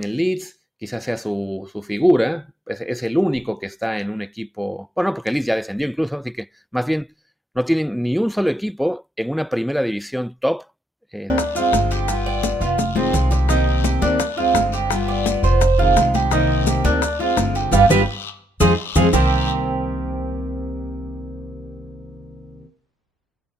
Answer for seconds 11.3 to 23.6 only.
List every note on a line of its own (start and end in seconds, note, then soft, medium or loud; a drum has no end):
11.30 11.69 D2 medium
11.30 11.55 D4 medium
11.37 muted steel-string acoustic guitar stroke medium
11.37 high bongo medium
11.37 high conga soft
11.37 long guiro medium
11.37 maracas medium
11.55 11.72 G#3 medium
11.55 11.73 C4 medium
11.55 11.72 F4 medium
11.55 11.90 F4 medium
11.55 high conga soft
11.55 maracas medium
11.72 12.55 G1 medium
11.72 12.07 D3 soft
11.72 12.07 G#3 medium
11.72 12.08 C4 medium
11.72 12.08 F4 medium
11.72 high bongo medium
11.72 low bongo medium
11.72 high conga medium
11.72 short guiro medium
11.72 maracas medium
11.91 12.25 G4 medium
11.91 high conga soft
11.91 short guiro medium
11.91 maracas soft
12.08 12.60 G3 medium
12.08 12.61 B3 medium
12.08 12.59 F4 medium
12.08 high bongo medium
12.08 high conga soft
12.08 long guiro medium
12.08 maracas medium
12.26 12.60 D5 medium
12.26 high bongo soft
12.26 high conga soft
12.43 high bongo medium
12.43 high conga medium
12.43 short guiro medium
12.43 maracas medium
12.60 13.10 F1 medium
12.60 12.78 B3 medium
12.60 12.78 F4 medium
12.60 12.95 F4 medium
12.60 high bongo soft
12.60 high conga soft
12.60 short guiro medium
12.60 maracas soft
12.78 muted steel-string acoustic guitar stroke medium
12.78 high bongo medium
12.78 high conga loud
12.78 long guiro medium
12.78 maracas medium
12.95 13.12 D#3 medium
12.95 13.13 G#3 medium
12.95 13.31 C4 medium
12.95 13.13 C4 medium
12.95 13.13 F4 medium
12.95 high conga loud
13.13 13.96 C2 medium
13.13 13.48 D#3 soft
13.13 13.49 G#3 soft
13.13 13.49 C4 medium
13.13 13.49 F4 soft
13.13 low bongo medium
13.13 low conga medium
13.13 short guiro medium
13.13 maracas medium
13.31 13.49 G4 medium
13.31 low bongo medium
13.31 low conga medium
13.31 short guiro medium
13.31 maracas soft
13.48 14.01 C3 medium
13.48 14.01 D#3 medium
13.48 14.02 A#3 medium
13.48 14.01 C4 medium
13.48 13.84 D#4 medium
13.48 14.00 G4 medium
13.48 high bongo medium
13.48 high conga soft
13.48 long guiro medium
13.48 maracas medium
13.67 high conga soft
13.84 14.02 G4 medium
13.84 high bongo medium
13.84 high conga medium
13.84 short guiro medium
13.84 maracas medium
14.01 14.51 D2 medium
14.01 14.20 D#3 medium
14.01 14.20 A#3 medium
14.01 14.19 C4 medium
14.01 14.36 D4 medium
14.01 14.19 G4 medium
14.01 high conga medium
14.01 short guiro medium
14.01 maracas soft
14.20 muted steel-string acoustic guitar stroke medium
14.20 high bongo medium
14.20 high conga soft
14.20 long guiro medium
14.20 maracas medium
14.37 14.55 G#3 medium
14.37 14.55 C4 medium
14.37 14.54 F4 medium
14.37 14.72 F4 medium
14.37 high conga soft
14.54 15.37 G1 medium
14.54 14.90 D3 soft
14.54 14.90 G#3 soft
14.54 14.91 C4 medium
14.54 14.91 F4 soft
14.54 high bongo medium
14.54 low bongo medium
14.54 high conga medium
14.54 short guiro medium
14.54 maracas medium
14.72 15.07 G4 medium
14.72 high conga soft
14.72 short guiro medium
14.72 maracas soft
14.90 15.42 G3 medium
14.90 15.43 B3 medium
14.90 15.42 F4 medium
14.90 high bongo medium
14.90 high conga soft
14.90 long guiro medium
14.90 maracas medium
15.08 15.42 D5 medium
15.08 high bongo soft
15.08 high conga soft
15.26 high bongo medium
15.26 high conga medium
15.26 short guiro medium
15.26 maracas medium
15.43 15.92 F1 medium
15.43 15.61 B3 medium
15.43 15.60 F4 medium
15.43 15.78 C5 medium
15.43 high bongo soft
15.43 high conga soft
15.43 short guiro medium
15.43 maracas soft
15.61 muted steel-string acoustic guitar stroke medium
15.61 high bongo medium
15.61 high conga soft
15.61 long guiro medium
15.61 maracas medium
15.78 15.95 D#3 medium
15.78 15.95 G#3 medium
15.78 15.96 C4 medium
15.78 15.95 F4 medium
15.78 16.13 F4 medium
15.78 high conga soft
15.96 16.78 C2 medium
15.96 16.30 D#3 soft
15.96 16.31 G#3 soft
15.96 16.31 C4 soft
15.96 16.32 F4 medium
15.96 high bongo medium
15.96 low bongo medium
15.96 high conga medium
15.96 short guiro medium
15.96 maracas medium
16.14 16.31 G4 medium
16.14 high bongo soft
16.14 high conga medium
16.14 short guiro medium
16.14 maracas soft
16.31 16.83 C3 medium
16.31 16.84 D#3 medium
16.31 16.84 A#3 medium
16.31 16.84 C4 medium
16.31 16.66 D#4 medium
16.31 16.83 G4 medium
16.31 high bongo medium
16.31 high conga soft
16.31 long guiro medium
16.31 maracas medium
16.49 high conga soft
16.66 16.84 G4 medium
16.66 high bongo medium
16.66 high conga medium
16.66 short guiro medium
16.66 maracas medium
16.84 17.33 D2 medium
16.84 17.02 D#3 medium
16.84 17.02 A#3 medium
16.84 17.02 C4 medium
16.84 17.19 D4 medium
16.84 17.01 G4 medium
16.84 high conga medium
16.84 short guiro medium
16.84 maracas soft
17.02 muted steel-string acoustic guitar stroke medium
17.02 high bongo medium
17.02 high conga soft
17.02 long guiro medium
17.02 maracas medium
17.19 17.37 G#3 medium
17.19 17.37 C4 medium
17.19 17.36 F4 medium
17.19 17.54 F4 medium
17.19 high conga soft
17.37 17.70 G1 medium
17.37 17.71 D3 soft
17.37 17.72 G#3 soft
17.37 17.72 C4 soft
17.37 17.73 F4 medium
17.37 high bongo medium
17.37 low bongo medium
17.37 high conga medium
17.37 short guiro medium
17.37 maracas medium
17.55 17.72 G4 medium
17.55 short guiro medium
17.55 maracas soft
17.71 17.85 G1 loud
17.71 17.83 G3 medium
17.71 17.83 B3 loud
17.71 17.83 D4 medium
17.71 17.84 F4 loud
17.71 17.84 G4 medium
17.71 17.84 B4 medium
17.71 low bongo medium
17.71 low conga medium
17.71 long guiro loud
17.71 maracas loud
17.89 18.03 G1 medium
17.89 18.01 G3 medium
17.89 18.01 B3 medium
17.89 18.01 D4 loud
17.89 18.02 F4 medium
17.89 18.02 G4 medium
17.89 18.02 B4 loud
17.89 low bongo medium
17.89 low conga loud
17.89 long guiro loud
17.89 maracas loud
18.60 18.74 F2 medium
18.60 18.72 F3 medium
18.60 18.72 G#3 medium
18.60 18.72 C4 medium
18.60 18.72 D#4 medium
18.60 18.72 F4 medium
18.60 18.72 G#4 medium
18.60 low bongo loud
18.60 low conga loud
18.60 long guiro loud
18.60 maracas loud
18.95 19.09 F2 medium
18.95 19.07 F3 medium
18.95 19.07 G#3 medium
18.95 19.07 C4 medium
18.95 19.07 D#4 medium
18.95 19.07 F4 medium
18.95 19.07 G#4 medium
18.95 low bongo medium
18.95 low conga medium
18.95 long guiro medium
18.95 maracas loud
19.12 22.60 C2 medium
19.12 22.63 C3 medium
19.12 22.64 D#3 medium
19.12 22.65 A#3 medium
19.12 22.60 C4 medium
19.12 22.65 C4 medium
19.12 22.60 G4 medium
19.12 22.66 G4 medium
19.12 22.61 A#4 medium
19.12 low bongo loud
19.12 low conga loud
19.12 long guiro medium
19.12 maracas loud